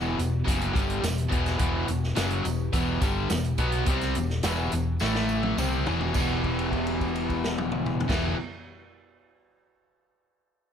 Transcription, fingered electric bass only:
Already playing: E1
0.19 E1
0.47 F#1
0.75 G1
1.03 E1
1.32 E1
1.60 E1
1.88 E1
2.17 F#1
2.45 E1
2.74 E1
3.02 G1
3.31 E1
3.58 B1
3.87 C2
4.15 E1
4.44 E1
4.72 E1
5.01 A1
5.58 C2
5.86 E1
6.15 E1
8.09 E1

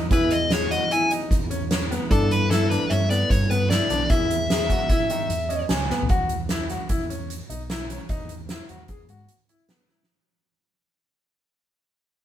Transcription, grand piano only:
0.12 E4
0.51 G#4
0.71 F#4
0.91 E4
1.11 D#4
1.50 C#4
1.71 C#4
1.91 B3
2.11 D4
2.50 E4
2.71 D4
2.91 C#4
3.11 B3
3.51 B3
3.70 E4
3.90 D4
4.10 E4
4.50 G#4
4.71 F#4
4.90 E4
5.10 D#3
5.50 C#4
5.70 C#4
5.90 B3
6.10 F#4
6.50 E4
6.70 F#4
6.90 E4
7.10 C#4
7.50 D#4
7.70 E4
7.90 C#4
8.10 D#4
8.50 E4
8.70 F#4
8.90 G#4
9.10 F#4
9.49 E4
9.69 B3
9.89 E4

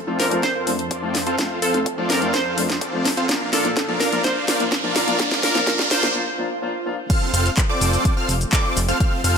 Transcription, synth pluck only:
Already playing: A4
0.20 A#4
0.43 C5
1.62 A4
2.10 A#4
2.34 C5
3.53 A4
4.00 A#4
4.24 C5
5.43 A#4
5.91 C5

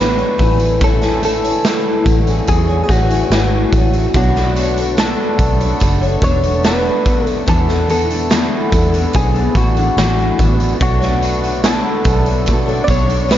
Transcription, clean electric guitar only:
0.00 B4
0.84 A4
1.25 A4
2.49 G#4
2.84 G#4
2.91 F#4
4.16 F#4
5.00 A4
6.24 C#5
6.66 B4
7.27 A4
7.49 A4
7.91 A4
9.16 G#4
9.57 F#4
10.82 F#4
11.66 A4
12.84 D5
12.90 C#5
13.32 B4

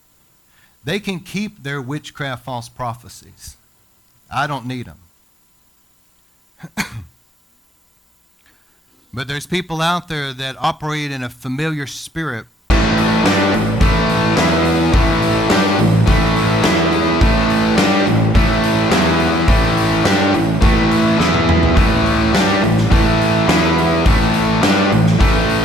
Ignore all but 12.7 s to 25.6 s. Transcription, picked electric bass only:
12.70 A1
13.24 G2
13.53 A1
13.81 A1
14.38 E2
14.94 A1
15.51 G2
15.79 A1
16.08 A1
16.65 E2
17.21 A1
17.78 G2
18.07 A1
18.35 A1
18.91 E2
19.48 A1
20.05 G2
20.34 A1
20.62 A1
21.19 E2
21.76 A1
22.34 G2
22.64 A1
22.92 A1
23.48 E2
24.06 A1
24.63 G2
24.92 A1
25.20 A1

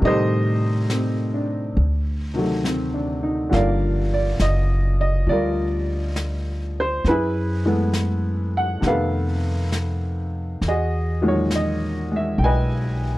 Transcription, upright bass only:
0.02 A2
1.77 D2
3.52 G1
4.40 F#1
5.27 D2
7.04 F#2
8.82 F2
10.61 E2
12.38 B1

